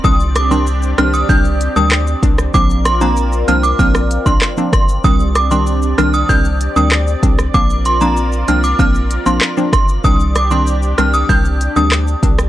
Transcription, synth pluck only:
X:1
M:4/4
L:1/16
Q:1/4=96
K:Cm
V:1 name="Synth pluck"
[E,G,CD]3 [E,G,CD]3 [E,G,CD]2 [E,G,CD] z2 [E,G,CD] z2 [E,G,CD] z | [F,B,CD]3 [F,B,CD]3 [F,B,CD]2 [F,B,CD] z2 [F,B,CD] z [F,B,CD] z2 | [E,G,CD]3 [E,G,CD]3 [E,G,CD]2 [E,G,CD] z2 [E,G,CD] z2 [E,G,CD] z | [F,B,CD]3 [F,B,CD]3 [F,B,CD]2 [F,B,CD] z2 [F,B,CD] z [F,B,CD] z2 |
[E,G,CD]3 [E,G,CD]3 [E,G,CD]2 [E,G,CD] z2 [E,G,CD] z2 [E,G,CD] z |]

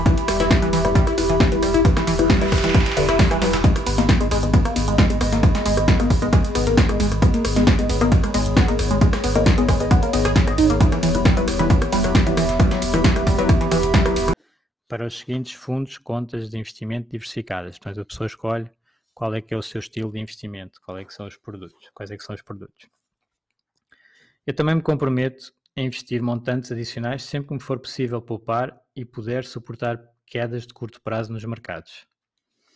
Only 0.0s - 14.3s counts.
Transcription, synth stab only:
X:1
M:4/4
L:1/16
Q:1/4=134
K:G#m
V:1 name="Synth stab"
[=G,EB]2 z [G,EB] z [G,EB] z [G,EB] z2 [G,EB]2 z [G,EB] z2 | [=G,EB]2 z [G,EB] z [G,EB] z [G,EB] z2 [G,EB] z2 [G,EB] [G,EB]2 | [B,Gd]2 z [B,Gd] z [B,Gd] z [B,Gd] z2 [B,Gd]2 z [B,Gd] z2 | [B,Gd]2 z [B,Gd] z [B,Gd] z [B,Gd] z2 [B,Gd]2 z [B,Gd] z2 |
[B,Gd]2 z [B,Gd] z [B,Gd] z [B,Gd] z2 [B,Gd]2 z [B,Gd] z2 | [B,Gd]2 z [B,Gd] z [B,Gd] z [B,Gd] z2 [B,Gd]2 z [B,Gd] z2 | [=G,EB]2 z [G,EB] z [G,EB] z [G,EB] z2 [G,EB]2 z [G,EB] z2 | [=G,EB]2 z [G,EB] z [G,EB] z [G,EB] z2 [G,EB]2 z [G,EB] z2 |]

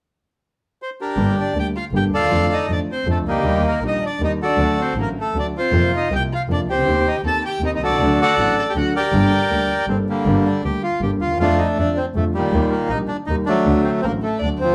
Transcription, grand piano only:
X:1
M:3/4
L:1/16
Q:1/4=158
K:Gm
V:1 name="Grand piano" clef=bass
z12 | [G,,,G,,D,G,B,G]2 z2 [D,,D,G,B,G]2 z2 [G,,,G,,D,G,B,G]2 z/2 D,,/2 E,,/2 =E,,/2 | [F,,D,F,A,F]2 z2 [F,,D,F,A,F]2 z2 [F,,D,F,A,F]2 z/2 C,,/2 ^C,,/2 D,,/2 | [E,,E,G,B,G]2 z2 [B,,,B,,E,G,B,G]2 z2 [E,,E,G,B,G]2 z2 |
[D,,D,^F,A,^F]2 z2 [A,,,A,,D,F,A,F]2 z2 [D,,D,F,A,F]2 z2 | [F,,C,F,B,F]2 z2 [C,,C,F,B,F]2 z2 [F,,C,F,B,F]2 z/2 C,,/2 ^C,,/2 D,,/2 | [E,,E,B,CG]2 z2 [E,,E,B,CG]2 z2 [E,,E,B,CG]2 z/2 =B,,,/2 C,,/2 ^C,,/2 | [D,,D,^F,A,DA]2 z2 [A,,,A,,F,A,DA]2 z2 [D,,D,F,A,DA]2 z2 |
[G,,,G,,G,B,DA]2 z2 [D,,D,G,B,DA]2 z2 [G,,,G,,G,B,DA]2 z2 | [G,,,G,,D,G,B,G]2 z2 [D,,D,G,B,G]2 z2 [G,,,G,,D,G,B,G]2 z/2 D,,/2 E,,/2 =E,,/2 | [F,,D,F,A,F]2 z2 [F,,D,F,A,F]2 z2 [F,,D,F,A,F]2 z2 | [E,,E,G,B,G]2 z2 [B,,,B,,E,G,B,G]2 z2 [E,,E,G,B,G]2 z2 |
[D,,D,^F,A,^F]2 z2 [A,,,A,,D,F,A,F]2 z2 [D,,D,F,A,F]2 z/2 D,,/2 E,,/2 z/2 |]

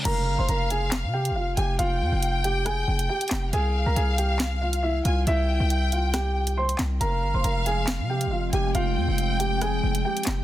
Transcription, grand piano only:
X:1
M:4/4
L:1/16
Q:1/4=138
K:Fm
V:1 name="Grand piano"
[Bb]3 [cc'] [Bb]2 [Aa]2 z2 [Gg]2 [Ff]2 [Gg]2 | [Ff]6 [Gg]2 [Aa]4 [Gg]4 | [Aa]3 [Bb] [Aa]2 [Gg]2 z2 [Ff]2 [=E=e]2 [Ff]2 | [=E=e]6 [Ff]2 [Gg]4 [cc']2 z2 |
[Bb]3 [cc'] [Bb]2 [Aa]2 z2 [Gg]2 [Ff]2 [Gg]2 | [Ff]6 [Gg]2 [Aa]4 [Gg]4 |]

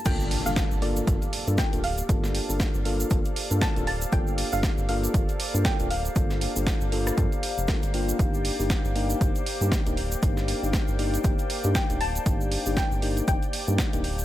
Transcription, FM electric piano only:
X:1
M:4/4
L:1/16
Q:"Swing 16ths" 1/4=118
K:Gm
V:1 name="FM electric piano"
[B,DFA]3 [B,DFA]3 [B,DFA]2 [B,DFA] z2 [B,DFA]2 [B,DFA] z2 | [B,DFA]3 [B,DFA]3 [B,DFA]2 [B,DFA] z2 [B,DFA]2 [B,DFA] z2 | [B,DFA]3 [B,DFA]3 [B,DFA]2 [B,DFA] z2 [B,DFA]2 [B,DFA] z2 | [B,DFA]3 [B,DFA]3 [B,DFA]2 [B,DFA] z3 [B,DFA] z [B,DFG]2 |
[B,DEG]3 [B,DEG]3 [B,DEG]2 [B,DEG] z2 [B,DEG]2 [B,DEG] z2 | [B,DEG]3 [B,DEG]3 [B,DEG]2 [B,DEG] z2 [B,DEG]2 [B,DEG] z2 | [B,DEG]3 [B,DEG]3 [B,DEG]2 [B,DEG] z2 [B,DEG]2 [B,DEG] z2 |]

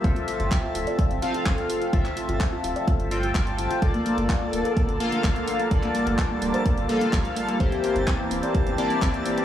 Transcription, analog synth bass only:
X:1
M:4/4
L:1/16
Q:1/4=127
K:F
V:1 name="Analog synth bass" clef=bass
G,,, z2 G,,, z2 D,,, z2 G,,, z2 G,,, z3 | G,,, z2 G,,, z2 D,,, z2 G,,,3 G,,,3 z | G,,, z2 G,,, z2 D,,, z2 G,,, z2 G,,, z3 | G,,, z2 G,,, z2 D,,, z2 G,,, z2 G,,, z3 |
G,,, z2 G,,, z2 D,,, z2 G,,, z2 G,,, z3 |]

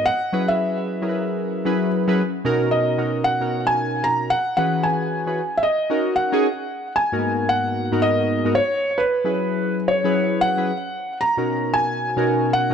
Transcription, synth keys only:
X:1
M:4/4
L:1/16
Q:"Swing 16ths" 1/4=113
K:G#m
V:1 name="Synth keys"
z2 [F,CEGB]4 z [F,CEGAB]4 z [F,CEGB]2 z [F,CEGB] | z2 [B,,CDFA]3 z [B,,CDFA]2 z [B,,CDFA]6 z | z2 [E,CFGB]4 z [E,CFGB] z4 [CDFA]2 z [CDFG] | z4 z [G,,A,B,DFA]4- [G,,A,B,DFA] z [G,,B,DFA]3 z [G,,B,DFA] |
z4 z [F,CEGB]4- [F,CEGB] z [F,CEGB]3 z [F,CEGB] | z4 z [B,,CDFA]4- [B,,CDFA] z [B,,CDFA]3 z [B,,C] |]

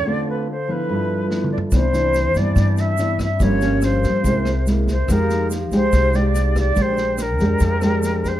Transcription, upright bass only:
X:1
M:4/4
L:1/8
Q:1/4=143
K:C
V:1 name="Upright bass" clef=bass
z8 | C,,3 G,, G,,4 | G,,,3 G,, C,,4 | F,,3 C,, C,,4 |
_B,,,3 F,, F,,4 |]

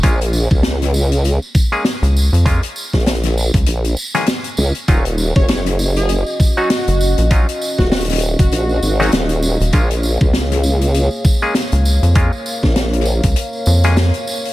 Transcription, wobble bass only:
X:1
M:4/4
L:1/16
Q:"Swing 16ths" 1/4=99
K:Bbphr
V:1 name="Wobble bass" clef=bass
B,,,3 D,,6 z6 z | z3 B,,,4 z B,,,2 z4 D,, z | E,,,3 G,,,6 z6 z | z3 E,,,4 z B,,,2 A,,,2 E,,,3 z |
B,,,3 D,,6 z6 z | z3 B,,,4 z8 z |]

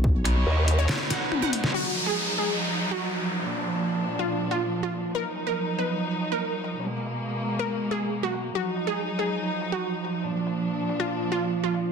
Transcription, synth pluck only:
X:1
M:4/4
L:1/16
Q:1/4=141
K:Ebm
V:1 name="Synth pluck"
z6 z ^c2 z ^f2 z f2 z | G2 z A2 z A2 z3 G2 z3 | z6 z F2 z F2 z F2 z | B2 z B2 z c2 z3 B2 z3 |
z6 z B2 z A2 z G2 z | G2 z A2 z A2 z3 G2 z3 | z6 z F2 z F2 z F2 z |]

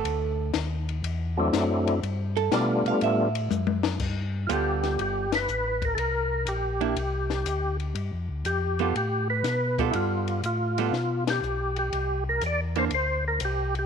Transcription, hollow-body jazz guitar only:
X:1
M:4/4
L:1/16
Q:"Swing" 1/4=121
K:Gmix
V:1 name="Hollow-body jazz guitar"
[A,A]4 z12 | z2 A2 d2 f2 e6- e z | z4 [G,B,FA]6 z6 | z6 [_B,DE]2 z8 |
z6 [G,B,FA]2 z6 [G,B,FA]2- | [G,B,FA]4 z2 [G,B,FA]2 z8 | z6 [E,_B,D]2 z8 |]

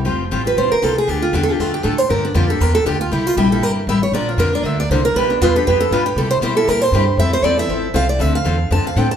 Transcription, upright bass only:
X:1
M:4/4
L:1/8
Q:"Swing" 1/4=236
K:F
V:1 name="Upright bass" clef=bass
F,,,2 A,,,2 B,,, z C,,2 | D,,2 E,,2 F,,2 A,,2 | G,,2 F,,2 E,,2 D,,2 | C,,2 B,,,2 G,,,2 A,,,2 |
B,,,2 F,,2 D,,2 C,,2 | =B,,,2 E,,2 F,,2 G,,2 | C,2 =B,,2 _B,,2 G,,2 | F,,2 E,,2 A,,,2 C,,2 |
[K:Dm] D,,2 E,,2 F,, z A,,2 |]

